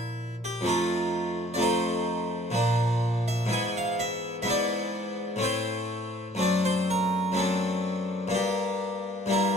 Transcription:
Already playing: A#2 F3 A#3 E4
0.44 G4
0.61 F2 F3 A3
0.66 D#4 F4
1.54 F2 F3 D5
1.59 A3 D#4 C5
2.51 A#2 F3 A#3
2.55 D4
3.28 E5
3.46 G#2 E3 B3
3.51 E4 G#5
3.77 F5
3.99 E5
4.42 G#2 E3 B3 E5
4.48 E4 D5
5.36 A2 A3 C4
5.42 E4 C5
6.35 F#2 A3 C4
6.39 D4 D5
6.65 C5
6.90 A#4
7.32 F#2 A3 C4
7.36 D4 A4
8.28 G2 A#3 D4
8.34 G4
9.26 G2 G3 A#3
9.30 E4 A#4

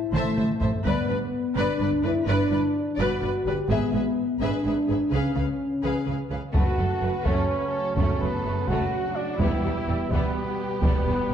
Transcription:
Already playing: E4
0.12 A1 A2 A3 C5 E5 A5, taiko mid
0.36 A1 A2 C5 E5 A5, taiko mid
0.61 A1 A2 C5 E5 A5, taiko low
0.84 G1 G2 B3 B4 D5, taiko
1.07 G1 G2 B4 D5
1.54 G1 G2 D4 B4 D5
1.80 G1 G2 B4 D5
1.92 taiko
2.03 G1 G2 E4 B4 D5
2.26 G1 G2 D4 B4 D5
2.50 G1 G2 B4 D5
2.98 G1 G2 F#4 B4 D5
3.22 G1 G2 B4 D5
3.46 G1 G2 G4 B4 D5
3.69 G#1 G#2 B3 G#4 B4 E5, taiko
3.93 G#1 G#2 G#4 B4 E5
4.40 G#1 G#2 D4 G#4 B4 E5
4.64 G#1 G#2 G#4 B4 E5
4.88 G#1 G#2 G#4 B4 E5
5.12 C#2 C#3 C#4 G#4 B4 F5
5.35 C#2 C#3 G#4 B4 F5
5.82 C#2 C#3 G#4 B4 F5
6.06 C#2 C#3 G#4 B4 F5
6.31 C#2 C#3 G#4 B4 F5
6.53 F#1 F#2 C#3 F#3 A3 F#4 B4 F#5, taiko
6.77 F#1 F#2 A3 A4
7.02 F#1 F#2 A3 B4
7.25 F#1 F#2 A3 C#4 A4 C#5, taiko
7.48 B4
7.72 A4
7.96 F#1 F#2 A3 C#4 A4 C#5, taiko
8.20 F#1 F#2 A3 B3 B4
8.45 F#1 F#2 A3
8.68 F#1 F#2 A3 F#4 F#5, taiko
9.14 D4 D5
9.38 E1 E2 B2 G3 B3 E4 G4 B4 E5, taiko
9.64 E1 E2 G3
9.88 E1 E2 G3
10.11 E1 E2 G3 B3 G4 B4, taiko
10.82 E1 E2 G3 B3 B4, taiko
11.06 E1 E2 G3
11.30 E1 E2

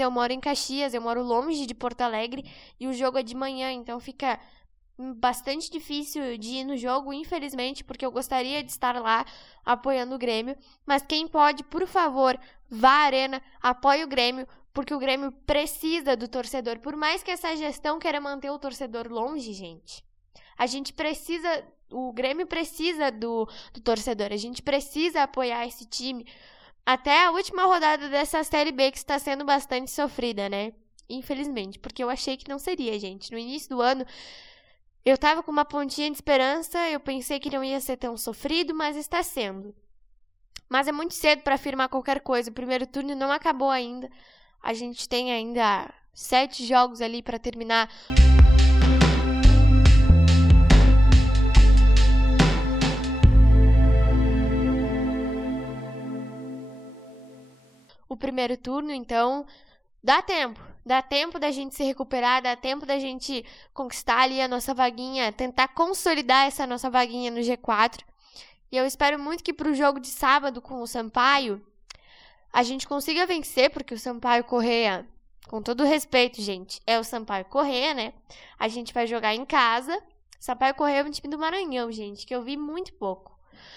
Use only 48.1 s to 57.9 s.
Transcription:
Already playing: C4 G5 E6
48.17 C2, open hi-hat
48.39 kick
48.59 open hi-hat
48.82 snare
49.01 snare, open hi-hat
49.43 G1, open hi-hat
49.85 A5, kick, open hi-hat
50.09 E2
50.28 open hi-hat
50.50 kick
50.70 G1, snare, open hi-hat
51.12 kick, open hi-hat
51.35 closed hi-hat
51.55 G1, open hi-hat
51.77 closed hi-hat
51.97 open hi-hat
52.39 snare, open hi-hat
52.81 snare, open hi-hat
53.04 C2, closed hi-hat
53.23 A1 C4 A4 E5, kick

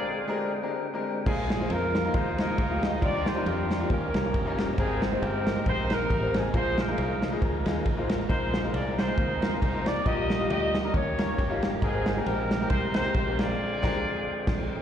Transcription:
Already playing: A#2 D3 G#3 C4 D4 F4 G4 G#4 A#4 D5 G5
0.28 G#3 C4 D4 G4 A#4
0.62 G#3 C4 D4 G4 A#4
0.94 G#3 C4 D4 G4 A#4
1.26 A#1 A#2 F3 G#3 A#3 D#4 F4 G#4 A#4, kick, crash
1.50 snare, ride bell
1.60 G#3 A#3 D#4 F4 C5
1.70 F2 D#4 F4 A#4, ride bell
1.95 snare, ride bell
2.04 G#3 A#3 D#4 F4 A#4
2.14 D#2 D#4 G#4 C5, kick, ride bell
2.38 G#3 A#3 D#4 F4 A#4 C5, snare, ride bell
2.58 D2, kick, ride bell
2.70 G#3 A#3 D#4 F4 G4
2.83 D#5, snare, ride bell
3.01 D#2 D#3 G3 D4 D#4 F4 G4 A#4 D5, kick, ride bell
3.26 C5, snare, ride bell
3.36 G3 D4 D#4 F4 A#4
3.46 F2 D4 G4 A#4, ride bell
3.71 snare, ride bell
3.80 G3 D4 D#4 F4 G4
3.90 D#2 D#3 A#3 C#4 G4 A#4, kick, ride bell
4.14 C2 G3 A#3 C#4 D#4 A#4, snare, ride bell
4.34 G1, kick, ride bell
4.46 G3 A#3 C#4 D#4 A#4
4.58 snare, ride bell
4.77 G#1 G#2 G#3 A#3 C4 D#4 G4 G#4 A#4, kick, ride bell
5.02 snare, ride bell
5.11 G#3 C4 D#4 G4 C5
5.22 G1 D#4 G4 A#4, ride bell
5.47 snare, ride bell
5.55 G#3 C4 D#4 G4 C5
5.66 A#1 D#4 G4 C5, kick, ride bell
5.90 G#3 C4 D#4 G4 A#4, snare, ride bell
6.10 A1, kick, ride bell
6.21 G#3 C4 D#4 G4 C5
6.34 G#4, snare, ride bell
6.53 A#1 A#2 F3 G#3 A#3 D#4 F4 G#4 A#4 C5, kick, ride bell
6.78 D#4 F4 A#4, snare, ride bell
6.87 G#3 A#3 D#4 F4 G#4
6.98 C2, ride bell
7.23 snare, ride bell
7.32 G#3 A#3 D#4 F4 G#4
7.42 D2, kick, ride bell
7.66 D#2 G#3 A#3 D#4 F4 G#4, snare, ride bell
7.86 A1, kick, ride bell
7.97 G#3 A#3 D#4 F4 C5
8.09 snare, ride bell
8.29 A#1 A#2 G#3 C4 D#4 F4 G#4 A#4 C5, kick, ride bell
8.54 snare, ride bell
8.63 G#3 C4 D#4 F4 A#4
8.73 C2 D5, ride bell
8.99 D#4 G#4 C5, snare, ride bell
9.07 G#3 C4 D#4 F4 A#4
9.18 D#2, kick, ride bell
9.41 G#3 C4 D#4 F4 A#4, snare, ride bell
9.61 C2 C5, kick, ride bell
9.73 G#3 C4 D#4 F4 A#4
9.86 D5, snare, ride bell
10.05 A#1 A#2 G3 A#3 D4 D#4 F4 G4 A#4 D#5, kick, ride bell
10.30 snare, ride bell
10.39 G3 D4 D#4 F4 G4
10.50 D2 G4 D#5, ride bell
10.75 snare, ride bell
10.83 G3 D4 D#4 F4 A#4
10.93 D#2 D#3 A#3 C#4 G4 A#4 C#5, kick, ride bell
11.17 G3 A#3 C#4 D#4 A#4, snare, ride bell
11.38 G1, kick, ride bell
11.49 G3 A#3 C#4 D#4 F4
11.63 snare, ride bell
11.81 G#1 G#2 G#3 C4 D#4 G4 G#4 A#4, kick, ride bell
12.06 snare, ride bell
12.17 G#3 C4 D#4 G4 A#4
12.26 A#1 D#4 G4 A#4, ride bell
12.51 snare, ride bell
12.60 G#3 C4 D#4 G4 A#4
12.70 C2 D#4 G4 C5, kick, ride bell
12.94 G#3 C4 D#4 G4 A#4 C5, snare, ride bell
13.14 A#1, kick, ride bell
13.26 G#3 C4 D#4 G4 A#4
13.38 F4 G#4 D5, snare, ride bell
13.58 D3 G#3 C4 G5
13.82 A#1 G#3 C4 D4 G4 A#4, kick, snare, crash
14.47 A#1, kick, snare, crash

